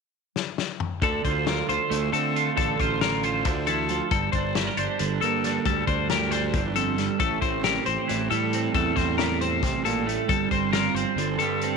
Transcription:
0.36 snare medium
0.58 snare medium
0.80 mid tom medium
1.02 1.20 D2 medium
1.02 2.55 D3 medium
1.02 1.24 A4 medium
1.02 kick medium
1.02 closed hi-hat medium
1.25 1.61 D2 medium
1.25 1.47 F4 medium
1.25 1.46 C5 medium
1.25 kick medium
1.25 closed hi-hat medium
1.46 1.68 F4 soft
1.46 1.68 A#4 medium
1.46 snare loud
1.46 closed hi-hat medium
1.69 1.78 D2 medium
1.69 2.36 F4 medium
1.69 2.13 C5 medium
1.69 closed hi-hat medium
1.90 2.09 D2 medium
1.90 4.15 A3 medium
1.90 closed hi-hat medium
2.13 2.49 D3 medium
2.13 2.55 C4 medium
2.13 2.56 A4 medium
2.13 closed hi-hat medium
2.36 2.80 F4 medium
2.36 closed hi-hat medium
2.56 2.75 A1 medium
2.56 3.44 D3 medium
2.56 2.80 A4 medium
2.56 kick medium
2.56 closed hi-hat medium
2.80 3.46 A1 medium
2.80 3.02 F4 medium
2.80 3.01 C5 medium
2.80 kick medium
2.80 closed hi-hat medium
3.01 3.24 F4 soft
3.01 3.24 A#4 medium
3.01 snare loud
3.01 closed hi-hat medium
3.23 4.15 F4 medium
3.23 3.67 C5 medium
3.23 closed hi-hat medium
3.45 3.99 D2 medium
3.45 3.67 D3 medium
3.45 kick medium
3.45 closed hi-hat medium
3.67 3.90 E3 medium
3.67 4.10 A4 medium
3.67 closed hi-hat medium
3.89 4.12 F3 medium
3.89 closed hi-hat soft
4.11 4.29 G1 medium
4.11 5.63 G2 medium
4.11 4.32 A4 medium
4.11 kick medium
4.11 closed hi-hat medium
4.32 4.69 G1 medium
4.32 4.77 D4 soft
4.32 4.55 C5 medium
4.32 kick medium
4.32 closed hi-hat soft
4.55 4.67 E4 soft
4.55 4.78 A#4 medium
4.55 snare loud
4.55 closed hi-hat medium
4.67 5.66 G4 soft
4.77 4.86 G1 medium
4.77 5.44 D4 medium
4.77 5.21 C5 medium
4.77 closed hi-hat medium
4.99 5.18 G1 medium
4.99 7.20 D3 medium
4.99 closed hi-hat medium
5.21 5.58 G2 medium
5.21 5.64 A#3 medium
5.21 5.65 A4 medium
5.21 closed hi-hat medium
5.44 5.64 D4 medium
5.44 snare soft
5.44 closed hi-hat medium
5.65 5.84 D2 medium
5.65 6.53 G2 medium
5.65 5.87 A4 medium
5.65 kick medium
5.65 closed hi-hat medium
5.87 6.55 D2 medium
5.87 6.31 D4 medium
5.87 6.10 C5 medium
5.87 kick medium
5.87 closed hi-hat soft
6.09 7.22 G4 medium
6.09 6.31 A#4 medium
6.09 snare loud
6.09 closed hi-hat medium
6.31 7.17 D4 medium
6.31 6.75 C5 medium
6.31 snare soft
6.31 closed hi-hat medium
6.53 7.08 G1 medium
6.53 6.75 E2 medium
6.53 kick medium
6.53 closed hi-hat medium
6.75 6.98 F2 medium
6.75 7.19 A4 medium
6.75 closed hi-hat medium
6.98 7.20 G2 medium
6.98 snare soft
6.98 closed hi-hat soft
7.19 7.38 A1 medium
7.19 8.74 A2 medium
7.19 7.41 A4 medium
7.19 kick medium
7.19 closed hi-hat medium
7.42 7.78 A1 medium
7.42 7.85 C4 soft
7.42 7.64 C5 medium
7.42 kick medium
7.42 closed hi-hat soft
7.64 8.78 G4 soft
7.64 7.86 A#4 medium
7.64 snare loud
7.64 closed hi-hat medium
7.85 7.96 A1 medium
7.85 8.54 C4 soft
7.85 8.30 C5 medium
7.85 closed hi-hat soft
8.08 8.28 A1 medium
8.08 8.71 E3 medium
8.08 snare soft
8.08 closed hi-hat medium
8.30 8.67 A2 medium
8.30 10.77 G3 medium
8.30 8.74 A4 medium
8.30 closed hi-hat medium
8.53 8.98 C4 medium
8.53 closed hi-hat soft
8.74 8.92 E2 medium
8.74 9.63 A2 medium
8.74 8.96 A4 medium
8.74 kick medium
8.74 closed hi-hat medium
8.96 9.62 E2 medium
8.96 9.41 C4 soft
8.96 9.18 C5 medium
8.96 kick medium
8.96 snare soft
8.96 closed hi-hat soft
9.18 10.73 G4 soft
9.18 9.40 A#4 medium
9.18 snare loud
9.18 closed hi-hat medium
9.41 10.52 C4 medium
9.41 9.85 C5 medium
9.41 closed hi-hat medium
9.62 10.17 A1 medium
9.62 9.85 C3 medium
9.62 kick loud
9.62 snare soft
9.62 closed hi-hat medium
9.85 10.06 A#2 medium
9.85 10.28 A4 medium
9.85 closed hi-hat medium
10.07 10.29 A2 medium
10.07 closed hi-hat medium
10.28 10.47 G1 medium
10.28 11.77 G2 medium
10.28 10.51 A4 medium
10.28 kick medium
10.28 closed hi-hat medium
10.51 10.87 G1 medium
10.51 10.97 C4 soft
10.51 10.72 C5 medium
10.51 kick medium
10.51 closed hi-hat medium
10.73 11.77 F4 medium
10.73 10.95 A#4 medium
10.73 snare loud
10.73 closed hi-hat medium
10.94 11.04 G1 medium
10.94 11.62 C4 medium
10.94 11.38 C5 medium
10.94 closed hi-hat medium
11.16 11.35 G1 medium
11.16 11.77 D3 medium
11.16 closed hi-hat medium
11.38 11.75 G2 medium
11.38 11.77 G3 medium
11.38 11.77 A4 medium
11.38 closed hi-hat medium
11.61 11.77 C4 medium
11.61 closed hi-hat soft

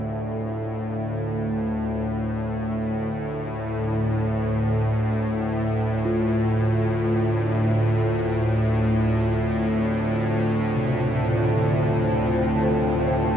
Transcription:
0.00 13.36 D2 medium
0.00 13.36 A2 medium
0.00 1.57 C3 soft
0.00 7.40 D4 medium
0.00 3.03 A4 medium
0.00 7.30 A4 medium
0.00 7.30 E5 medium
0.00 9.76 F5 medium
6.05 13.36 F4 medium
6.10 13.36 D3 medium
6.64 13.36 F4 medium
7.01 13.36 A5 medium
7.19 13.36 C5 medium
8.90 13.36 G5 medium
10.76 13.36 C3 medium

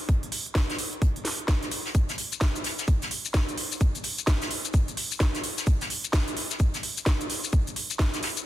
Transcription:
0.09 kick loud
0.09 closed hi-hat medium
0.23 closed hi-hat medium
0.32 closed hi-hat medium
0.32 open hi-hat loud
0.46 closed hi-hat soft
0.55 kick loud
0.55 snare loud
0.55 closed hi-hat medium
0.70 snare soft
0.70 closed hi-hat soft
0.78 closed hi-hat medium
0.78 open hi-hat loud
0.93 closed hi-hat soft
1.02 kick loud
1.02 closed hi-hat medium
1.16 closed hi-hat soft
1.25 snare soft
1.25 closed hi-hat medium
1.25 open hi-hat loud
1.39 closed hi-hat soft
1.48 kick loud
1.48 snare loud
1.48 closed hi-hat medium
1.63 snare soft
1.63 closed hi-hat soft
1.71 closed hi-hat medium
1.71 open hi-hat medium
1.85 snare soft
1.95 kick loud
1.95 closed hi-hat medium
1.95 shaker medium
2.09 snare medium
2.09 closed hi-hat soft
2.09 shaker soft
2.18 closed hi-hat medium
2.18 open hi-hat loud
2.32 closed hi-hat soft
2.32 shaker medium
2.41 kick loud
2.41 snare loud
2.41 closed hi-hat medium
2.41 shaker medium
2.56 closed hi-hat soft
2.56 shaker soft
2.64 snare soft
2.64 closed hi-hat medium
2.64 open hi-hat medium
2.79 snare soft
2.79 closed hi-hat soft
2.79 shaker medium
2.88 kick loud
2.88 closed hi-hat medium
2.88 shaker medium
3.02 snare soft
3.02 closed hi-hat soft
3.02 shaker soft
3.11 closed hi-hat medium
3.11 open hi-hat loud
3.25 shaker medium
3.34 kick loud
3.34 snare loud
3.34 closed hi-hat medium
3.34 shaker medium
3.49 closed hi-hat medium
3.49 shaker soft
3.58 closed hi-hat medium
3.58 open hi-hat medium
3.72 shaker medium
3.81 kick loud
3.81 closed hi-hat medium
3.81 shaker medium
3.95 closed hi-hat medium
3.95 shaker soft
4.03 closed hi-hat medium
4.03 open hi-hat loud
4.18 closed hi-hat soft
4.18 shaker medium
4.27 kick loud
4.27 snare loud
4.27 closed hi-hat medium
4.27 shaker medium
4.42 snare soft
4.42 closed hi-hat medium
4.42 shaker soft
4.50 closed hi-hat medium
4.50 open hi-hat medium
4.65 closed hi-hat soft
4.65 shaker medium
4.74 kick loud
4.74 closed hi-hat medium
4.74 shaker medium
4.88 closed hi-hat medium
4.88 shaker soft
4.97 closed hi-hat medium
4.97 open hi-hat loud
5.11 shaker medium
5.20 kick loud
5.20 snare loud
5.20 closed hi-hat medium
5.20 shaker medium
5.35 snare soft
5.35 closed hi-hat medium
5.35 shaker soft
5.43 closed hi-hat medium
5.43 open hi-hat medium
5.58 snare soft
5.58 shaker medium
5.67 kick loud
5.67 closed hi-hat medium
5.67 shaker medium
5.81 snare medium
5.81 closed hi-hat medium
5.81 shaker soft
5.90 closed hi-hat medium
5.90 open hi-hat medium
6.04 closed hi-hat soft
6.04 shaker medium
6.13 kick loud
6.13 snare loud
6.13 closed hi-hat medium
6.13 shaker medium
6.28 closed hi-hat medium
6.28 shaker soft
6.37 closed hi-hat medium
6.37 open hi-hat medium
6.51 snare soft
6.51 closed hi-hat soft
6.51 shaker medium
6.59 kick loud
6.59 closed hi-hat medium
6.59 shaker medium
6.74 snare soft
6.74 closed hi-hat medium
6.74 shaker soft
6.83 closed hi-hat medium
6.83 open hi-hat loud
6.98 shaker medium
7.06 kick loud
7.06 snare loud
7.06 closed hi-hat medium
7.06 shaker medium
7.21 closed hi-hat medium
7.21 shaker soft
7.30 closed hi-hat medium
7.30 open hi-hat medium
7.44 shaker medium
7.52 kick loud
7.52 closed hi-hat medium
7.52 shaker medium
7.67 closed hi-hat medium
7.67 shaker soft
7.76 closed hi-hat medium
7.76 open hi-hat loud
7.91 closed hi-hat soft
7.91 shaker medium
7.99 kick loud
7.99 snare loud
7.99 closed hi-hat medium
7.99 shaker medium
8.14 snare medium
8.14 closed hi-hat medium
8.14 shaker soft
8.23 snare loud
8.23 closed hi-hat medium
8.23 open hi-hat medium
8.37 closed hi-hat soft
8.37 shaker medium

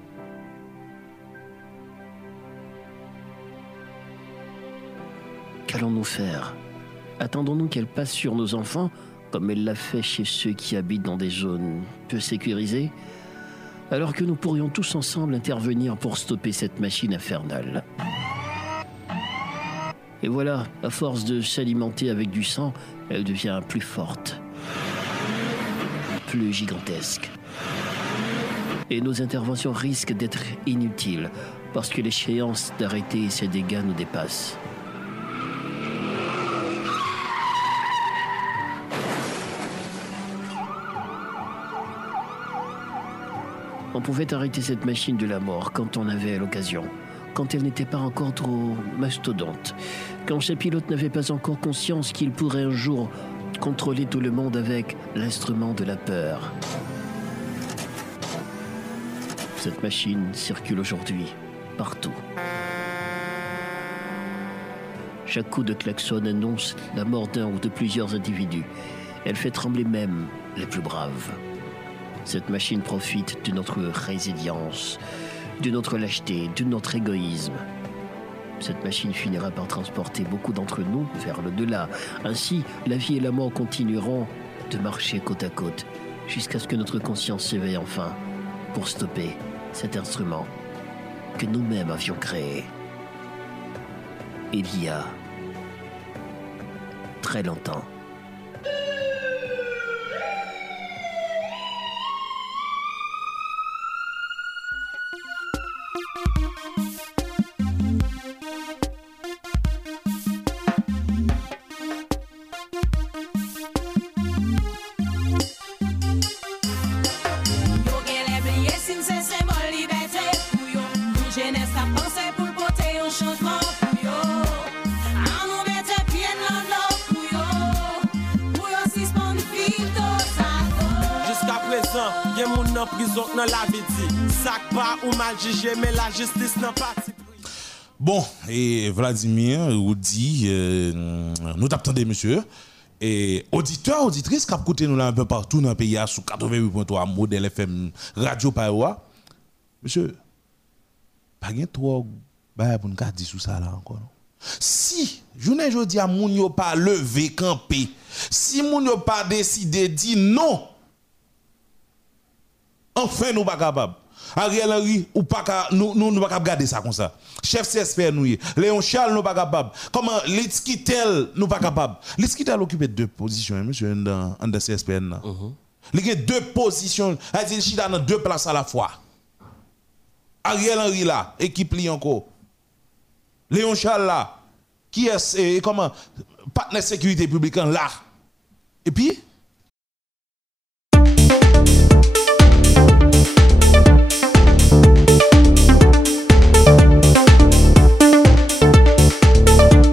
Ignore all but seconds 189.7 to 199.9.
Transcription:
190.93 190.97 D4 medium
190.93 kick loud
190.93 shaker medium
191.06 snare soft
191.18 191.28 D2 loud
191.18 open hi-hat medium
191.18 shaker medium
191.30 191.36 C4 medium
191.30 snare soft
191.42 191.52 A4 loud
191.42 kick loud
191.42 snare loud
191.42 shaker medium
191.54 191.88 D1 medium
191.54 191.64 D4 medium
191.54 closed hi-hat soft
191.66 open hi-hat loud
191.66 shaker medium
191.91 192.01 D2 loud
191.91 191.97 A4 medium
191.91 kick loud
191.91 shaker medium
192.03 closed hi-hat soft
192.15 192.22 A4 medium
192.15 open hi-hat medium
192.15 shaker medium
192.27 192.37 D5 medium
192.39 192.73 D1 medium
192.39 192.43 D4 loud
192.39 kick loud
192.39 snare loud
192.39 shaker medium
192.52 snare soft
192.64 open hi-hat medium
192.64 shaker medium
192.76 193.10 D2 medium
192.76 192.83 C4 medium
192.88 192.98 A4 medium
192.88 kick loud
192.88 shaker medium
193.01 193.10 D4 medium
193.13 193.23 D2 medium
193.13 open hi-hat loud
193.13 shaker medium
193.25 snare soft
193.25 open hi-hat medium
193.37 193.43 A4 medium
193.37 kick loud
193.37 snare loud
193.37 shaker medium
193.49 193.83 D1 medium
193.49 closed hi-hat soft
193.61 193.68 A4 medium
193.61 open hi-hat loud
193.61 shaker medium
193.74 193.83 D5 medium
193.86 193.96 D2 medium
193.86 193.90 D4 loud
193.86 kick loud
193.86 shaker medium
194.10 open hi-hat loud
194.10 shaker medium
194.23 194.29 C4 medium
194.35 194.68 D1 medium
194.35 194.44 A4 loud
194.35 kick loud
194.35 snare loud
194.35 shaker medium
194.47 194.56 D4 medium
194.47 snare soft
194.59 open hi-hat loud
194.59 shaker medium
194.71 195.05 D2 loud
194.83 194.90 A4 medium
194.83 kick loud
194.83 shaker medium
194.96 snare soft
195.08 195.18 D2 loud
195.08 195.14 A4 medium
195.08 open hi-hat loud
195.08 shaker medium
195.20 195.30 D5 medium
195.20 snare soft
195.32 195.36 D4 loud
195.32 kick loud
195.32 snare loud
195.32 shaker medium
195.45 195.78 D1 medium
195.45 closed hi-hat soft
195.57 open hi-hat loud
195.57 shaker medium
195.69 195.75 C4 medium
195.81 195.91 D2 loud
195.81 195.91 A4 medium
195.81 kick loud
195.81 shaker medium
195.93 196.03 D4 medium
195.93 closed hi-hat soft
196.05 open hi-hat loud
196.05 shaker medium
196.30 196.63 D1 loud
196.30 196.36 A4 medium
196.30 kick loud
196.30 snare loud
196.30 shaker medium
196.42 snare soft
196.54 196.61 A4 medium
196.54 open hi-hat loud
196.54 shaker medium
196.66 197.00 D2 loud
196.66 196.76 D5 medium
196.79 196.82 D4 loud
196.79 kick loud
196.79 shaker medium
197.03 197.13 D2 loud
197.03 open hi-hat loud
197.03 shaker medium
197.15 197.22 C4 medium
197.15 snare soft
197.15 open hi-hat medium
197.27 197.37 A4 loud
197.27 kick loud
197.27 snare loud
197.27 shaker medium
197.40 197.73 D1 medium
197.40 197.49 D4 medium
197.40 closed hi-hat soft
197.52 open hi-hat loud
197.52 shaker medium
197.76 197.87 D2 loud
197.76 197.82 A4 medium
197.76 kick loud
197.76 open hi-hat medium
197.76 shaker medium
198.00 198.07 D4 loud
198.00 open hi-hat loud
198.00 shaker medium
198.13 198.17 D4 medium
198.25 198.35 A1 medium
198.25 198.34 C4 medium
198.25 kick loud
198.25 snare loud
198.25 shaker medium
198.37 snare soft
198.49 open hi-hat loud
198.49 shaker medium
198.62 198.72 D2 medium
198.62 198.68 A4 medium
198.74 198.83 A4 loud
198.74 kick loud
198.74 shaker medium
198.86 198.95 D4 medium
198.86 snare soft
198.98 199.09 D2 medium
198.98 open hi-hat loud
198.98 shaker medium
199.10 snare soft
199.22 199.29 A4 medium
199.22 kick loud
199.22 snare loud
199.22 shaker medium
199.35 199.68 D1 medium
199.35 closed hi-hat soft
199.47 199.53 A4 medium
199.47 open hi-hat loud
199.47 shaker medium
199.59 199.69 D5 medium
199.71 199.82 D2 loud
199.71 199.75 D4 medium
199.71 kick loud
199.71 shaker medium
199.84 closed hi-hat soft

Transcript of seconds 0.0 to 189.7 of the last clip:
Qu'allons-nous faire Attendons-nous qu'elle passe sur nos enfants comme elle l'a fait chez ceux qui habitent dans des zones peu sécurisées, alors que nous pourrions tous ensemble intervenir pour stopper cette machine infernale. Et voilà, à force de s'alimenter avec du sang, elle devient plus forte, plus gigantesque. Et nos interventions risquent d'être inutiles, parce que l'échéance d'arrêter ces dégâts nous dépasse. On pouvait arrêter cette machine de la mort quand on avait l'occasion, quand elle n'était pas encore trop mastodonte, quand ses pilotes n'avaient pas encore conscience qu'ils pourraient un jour contrôler tout le monde avec l'instrument de la peur. Cette machine circule aujourd'hui, partout. Chaque coup de klaxon annonce la mort d'un ou de plusieurs individus. Elle fait trembler même les plus braves. Cette machine profite de notre résilience, de notre lâcheté, de notre égoïsme. Cette machine finira par transporter beaucoup d'entre nous vers le delà. Ainsi, la vie et la mort continueront de marcher côte à côte jusqu'à ce que notre conscience s'éveille enfin pour stopper cet instrument que nous-mêmes avions créé. Il y a très longtemps. Jije, men la justice nan pati Bon, et Vladimir ou dit, euh, nous t'attendons, monsieur. Et auditeurs, auditrices, qui écouté nous là un peu partout dans le pays, sous 88.3 modèle FM Radio Parois. Monsieur, pas gen trop pour nous dire sous ça là encore. Si, journée jodi a moun yo pas levé camper, si moun yo pas décidé dire non, enfin nous pas capable. Ariel Henry ou pas nous nous nous pas garder ça comme ça. Chef CSP nous y. Léon Charles nous pas capable. Comment Litskitel nous pas capable. Litskitel occupe deux positions hein, monsieur dans dans CSPN. Il y a deux positions, il dans deux places à la fois. Ariel Henry là, équipe li encore. Léon Charles là, qui est eh, comment partenaire sécurité publique là. Et puis